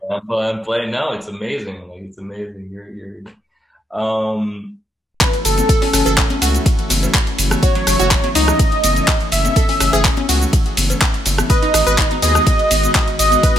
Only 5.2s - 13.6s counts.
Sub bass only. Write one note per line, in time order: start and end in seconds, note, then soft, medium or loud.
5.45 5.61 F#1 medium
5.93 6.02 F#1 loud
6.06 6.22 F#1 medium
6.42 6.58 C#2 medium
6.90 7.06 F#1 medium
7.38 7.55 F#1 loud
7.87 7.95 F#1 loud
7.99 8.15 F#1 medium
8.35 8.52 C#2 medium
8.84 9.00 F#1 loud
9.32 9.48 F#1 medium
9.80 9.89 F#1 loud
9.93 10.09 F#1 medium
10.29 10.45 C#2 medium
10.77 10.94 F#1 loud
11.26 11.42 F#1 medium
11.74 11.82 G#1 loud
11.87 12.02 G#1 medium
12.22 12.39 D#2 medium
12.71 12.87 G#1 loud
13.19 13.36 G#1 medium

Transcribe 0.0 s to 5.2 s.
Um, I'm playing. No, it's amazing. Like it's amazing. You're, you're, um,